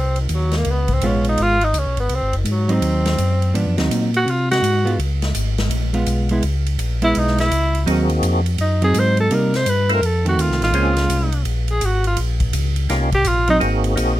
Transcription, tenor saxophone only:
0.00 0.19 C4 medium
0.21 0.36 D#3 soft
0.34 0.58 F#3 medium
0.57 0.72 A#3 medium
0.71 0.94 B3 medium
0.93 1.08 C4 medium
1.07 1.28 C#4 medium
1.29 1.44 D#4 loud
1.42 1.66 F4 loud
1.64 1.80 D#4 loud
1.79 2.00 C#4 medium
2.00 2.16 B3 medium
2.15 2.36 C4 medium
2.38 2.53 D#3 soft
2.51 2.74 F#3 medium
2.72 3.56 C4 medium
4.17 4.32 F#4 loud
4.30 4.51 F4 medium
4.51 4.96 F#4 loud
7.04 7.20 E4 loud
7.18 7.39 D#4 loud
7.40 7.85 E4 loud
8.61 8.81 D#4 medium
8.84 9.01 G#4 loud
8.99 9.20 C5 loud
9.20 9.36 A4 loud
9.35 9.58 A#4 medium
9.56 9.71 C5 loud
9.70 9.91 B4 medium
9.94 10.07 A#4 loud
10.06 10.27 A4 medium
10.29 10.43 F#4 medium
10.42 10.63 F4 medium
10.64 11.43 F4 medium
11.71 11.87 G#4 loud
11.85 12.06 F#4 medium
12.07 12.18 F4 medium
13.15 13.29 G4 loud
13.28 13.50 F4 loud
13.50 13.57 D#4 loud

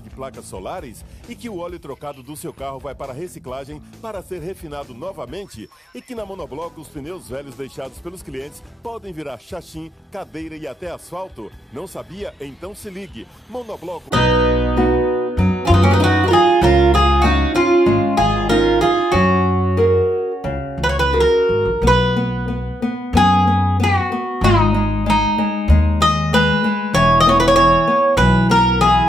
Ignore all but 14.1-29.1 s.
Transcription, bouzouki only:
14.13 15.67 D#4 medium
15.67 15.73 F4 medium
15.74 15.82 D#4 medium
15.84 15.91 C#4 medium
15.93 16.01 D#4 medium
16.04 16.26 F#4 medium
16.28 16.32 A#4 medium
16.33 16.61 G#4 medium
16.64 16.92 A#4 medium
16.95 17.23 G#4 medium
17.22 17.52 F#4 medium
17.56 18.20 F4 medium
18.17 18.49 G#4 medium
18.49 18.81 A#4 medium
18.81 19.14 G#4 medium
19.12 21.44 F#4 medium
20.83 20.89 B4 medium
20.89 20.95 C#5 medium
20.99 21.18 B4 medium
21.20 21.87 A#4 medium
21.87 23.16 B4 medium
23.17 23.76 G#4 loud
23.84 24.44 F#4 medium
24.44 25.08 D#4 medium
25.10 26.04 D#4 medium
26.02 26.33 D#5 loud
26.34 26.94 B4 loud
26.94 27.19 C#5 loud
27.21 27.28 D#5 loud
27.29 27.37 C#5 medium
27.40 27.47 B4 medium
27.48 27.55 C#5 medium
27.56 28.14 C#5 loud
28.17 28.46 B4 loud
28.51 28.79 A#4 loud
28.81 29.08 G#4 medium

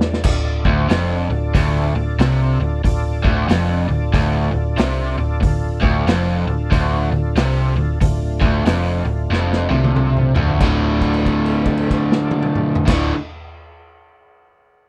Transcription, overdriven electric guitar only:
0.25 0.57 D2 medium
0.66 0.89 D2 loud
0.89 1.28 F2 medium
1.30 1.49 D2 medium
1.54 1.93 D2 loud
1.96 2.15 D2 medium
2.19 2.58 C3 loud
2.60 2.79 D2 medium
2.84 3.16 D2 medium
3.24 3.47 D2 loud
3.49 3.87 F2 loud
3.89 4.08 D2 medium
4.13 4.51 D2 loud
4.52 4.72 D2 medium
4.78 5.17 C3 loud
5.18 5.38 D2 medium
5.41 5.74 D2 medium
5.81 6.06 D2 loud
6.07 6.46 F2 loud
6.48 6.67 D2 medium
6.71 7.10 D2 medium
7.12 7.32 D2 medium
7.36 7.76 C3 loud
7.76 7.96 D2 medium
8.02 8.34 D2 medium
8.41 8.65 D2 loud
8.66 9.05 F2 loud
9.05 9.26 D2 medium
9.30 9.70 F2 loud
9.70 10.34 C3 medium
10.35 10.59 D2 medium
10.60 12.86 D2 loud
10.60 12.88 A2 loud
10.60 12.90 D3 loud
12.86 13.12 D2 loud
12.86 13.14 A2 loud
12.90 13.14 D3 loud

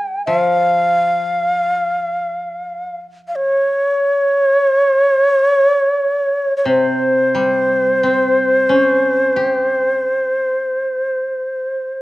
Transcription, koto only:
0.00 0.32 G3 soft
0.00 0.37 C#4 soft
0.00 1.04 G4 soft
0.00 1.72 G#4 soft
0.27 3.65 F3 soft
6.65 10.03 C3 soft
7.35 10.03 G3 soft
8.03 10.71 C4 soft
8.69 11.38 C#4 soft
9.36 12.01 G4 soft

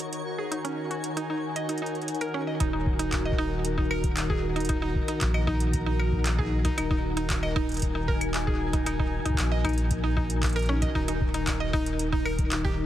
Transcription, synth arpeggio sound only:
0.38 0.50 G#4 medium
0.52 0.63 D#4 medium
0.65 0.76 C#4 medium
0.91 1.02 F#4 medium
1.17 1.28 D#4 medium
1.30 1.37 D#4 medium
1.56 1.67 D#5 medium
1.69 1.76 D#4 medium
1.82 1.93 D#4 medium
2.21 2.32 A#4 loud
2.34 2.41 C#4 medium
2.47 2.54 D#5 medium
2.60 2.67 D#4 medium
2.73 2.85 D#4 medium
2.99 3.11 D#4 medium
3.25 3.32 D#5 medium
3.38 3.50 D#4 loud
3.78 3.89 D#4 medium
3.91 4.02 A#4 medium
4.30 4.42 G#4 medium
4.56 4.68 D#4 medium
4.69 4.76 D#4 medium
4.82 4.93 D#4 medium
5.08 5.19 D#4 medium
5.34 5.41 D#5 medium
5.47 5.59 D#4 loud
5.86 5.98 D#4 medium
6.00 6.11 A#4 medium
6.39 6.51 G#4 medium
6.65 6.76 D#4 medium
6.78 6.84 D#4 medium
6.91 7.02 D#4 medium
7.17 7.28 D#4 medium
7.43 7.50 D#5 medium
7.56 7.67 D#4 loud
7.95 8.06 D#4 medium
8.08 8.19 A#4 medium
8.47 8.60 G#4 medium
8.73 8.85 D#4 medium
8.86 8.93 D#4 medium
8.99 9.11 D#4 medium
9.25 9.37 D#4 medium
9.52 9.58 D#5 medium
9.65 9.76 D#4 loud
10.04 10.15 D#4 medium
10.17 10.28 D#4 medium
10.56 10.67 A#4 loud
10.69 10.76 C#4 loud
10.82 10.89 D#5 medium
10.95 11.02 D#4 medium
11.08 11.19 D#4 medium
11.34 11.46 D#4 medium
11.60 11.67 D#5 medium
11.73 11.85 D#4 loud
12.13 12.24 D#4 medium
12.26 12.37 A#4 medium
12.65 12.77 G4 medium

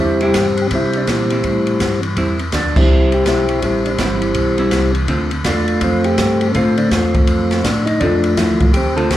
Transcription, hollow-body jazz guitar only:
0.21 0.33 G3 medium
0.21 0.33 C4 medium
0.21 0.33 E4 medium
1.31 1.78 G3 soft
1.31 1.78 C4 medium
1.31 1.78 E4 soft
2.17 2.37 G3 medium
2.17 2.38 C4 medium
2.17 2.38 E4 medium
3.99 4.19 G3 medium
3.99 4.20 C4 medium
3.99 4.20 E4 medium
4.58 5.05 G3 medium
4.58 5.06 C4 medium
4.58 5.06 E4 medium
5.08 5.29 D3 medium
5.08 5.29 A3 medium
5.08 5.29 C4 medium
5.08 5.30 F4 medium
6.54 6.75 D3 medium
6.54 6.75 A3 medium
6.54 6.76 C4 medium
6.54 6.76 F4 medium
8.01 8.56 D3 medium
8.01 8.56 A3 medium
8.01 8.56 C4 medium
8.01 8.56 F4 medium
8.96 9.09 D3 medium
8.96 9.09 A3 medium
8.96 9.09 C4 medium
8.96 9.09 F4 medium

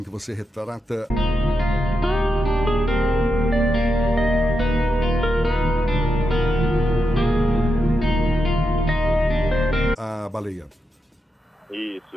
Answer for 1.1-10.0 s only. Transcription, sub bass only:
1.17 1.78 D#1 loud
1.81 3.27 D#1 medium
3.31 4.55 D#1 loud
4.59 5.20 D#1 loud
5.23 6.69 D#1 medium
6.73 7.98 D#1 loud
8.02 8.63 D#1 loud
8.66 9.95 D#1 medium

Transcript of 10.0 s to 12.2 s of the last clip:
a baleia. Isso,